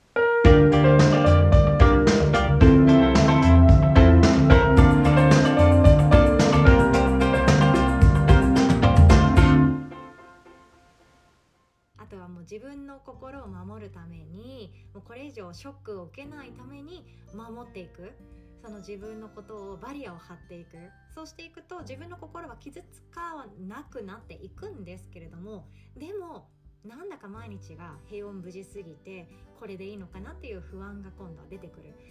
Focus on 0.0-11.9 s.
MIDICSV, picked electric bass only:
0, 0, Header, 1, 2, 480
1, 0, Start_track
1, 0, Key_signature, -1, "minor"
1, 0, Tempo, 540541
1, 399, Time_signature, 4, 2, 24, 8
1, 10606, End_track
2, 0, Start_track
2, 0, Title_t, "Picked electric bass"
2, 0, Program_c, 0, 34
2, 398, Note_on_c, 0, 38, 91
2, 578, Note_off_c, 0, 38, 0
2, 636, Note_on_c, 0, 38, 96
2, 907, Note_off_c, 0, 38, 0
2, 1115, Note_on_c, 0, 41, 80
2, 1296, Note_off_c, 0, 41, 0
2, 1356, Note_on_c, 0, 38, 82
2, 1537, Note_off_c, 0, 38, 0
2, 1600, Note_on_c, 0, 36, 87
2, 1779, Note_off_c, 0, 36, 0
2, 1954, Note_on_c, 0, 38, 81
2, 2046, Note_off_c, 0, 38, 0
2, 2070, Note_on_c, 0, 36, 82
2, 2163, Note_off_c, 0, 36, 0
2, 2195, Note_on_c, 0, 37, 81
2, 2286, Note_off_c, 0, 37, 0
2, 2316, Note_on_c, 0, 38, 103
2, 2587, Note_off_c, 0, 38, 0
2, 2679, Note_on_c, 0, 36, 78
2, 2769, Note_off_c, 0, 36, 0
2, 2801, Note_on_c, 0, 38, 88
2, 2980, Note_off_c, 0, 38, 0
2, 3040, Note_on_c, 0, 40, 88
2, 3219, Note_off_c, 0, 40, 0
2, 3276, Note_on_c, 0, 38, 91
2, 3457, Note_off_c, 0, 38, 0
2, 3520, Note_on_c, 0, 40, 95
2, 3699, Note_off_c, 0, 40, 0
2, 3873, Note_on_c, 0, 38, 81
2, 3965, Note_off_c, 0, 38, 0
2, 4001, Note_on_c, 0, 36, 85
2, 4090, Note_off_c, 0, 36, 0
2, 4117, Note_on_c, 0, 37, 76
2, 4208, Note_off_c, 0, 37, 0
2, 4240, Note_on_c, 0, 38, 99
2, 4419, Note_off_c, 0, 38, 0
2, 4476, Note_on_c, 0, 38, 101
2, 4747, Note_off_c, 0, 38, 0
2, 4955, Note_on_c, 0, 41, 97
2, 5136, Note_off_c, 0, 41, 0
2, 5197, Note_on_c, 0, 38, 95
2, 5378, Note_off_c, 0, 38, 0
2, 5440, Note_on_c, 0, 36, 94
2, 5619, Note_off_c, 0, 36, 0
2, 5798, Note_on_c, 0, 38, 85
2, 5889, Note_off_c, 0, 38, 0
2, 5920, Note_on_c, 0, 36, 91
2, 6010, Note_off_c, 0, 36, 0
2, 6036, Note_on_c, 0, 35, 82
2, 6127, Note_off_c, 0, 35, 0
2, 6155, Note_on_c, 0, 36, 96
2, 6426, Note_off_c, 0, 36, 0
2, 6517, Note_on_c, 0, 36, 88
2, 6607, Note_off_c, 0, 36, 0
2, 6635, Note_on_c, 0, 38, 88
2, 6817, Note_off_c, 0, 38, 0
2, 6872, Note_on_c, 0, 36, 91
2, 7055, Note_off_c, 0, 36, 0
2, 7119, Note_on_c, 0, 38, 99
2, 7363, Note_on_c, 0, 36, 89
2, 7376, Note_off_c, 0, 38, 0
2, 7541, Note_off_c, 0, 36, 0
2, 7716, Note_on_c, 0, 34, 84
2, 7807, Note_off_c, 0, 34, 0
2, 7836, Note_on_c, 0, 36, 84
2, 7927, Note_off_c, 0, 36, 0
2, 7955, Note_on_c, 0, 37, 87
2, 8046, Note_off_c, 0, 37, 0
2, 8080, Note_on_c, 0, 38, 89
2, 8213, Note_off_c, 0, 38, 0
2, 8320, Note_on_c, 0, 38, 96
2, 8542, Note_off_c, 0, 38, 0
2, 10606, End_track
0, 0, End_of_file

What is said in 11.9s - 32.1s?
あとはもう自分の心を守るためにもうこれ以上ショックを受けないために守っていく。その自分のことをバリアを張っていく。そうしていくと自分の心は傷つかなくなっていくんですけれどもでもなんだか毎日が平穏無事すぎてこれでいいのかなっていう不安が今度は出てくる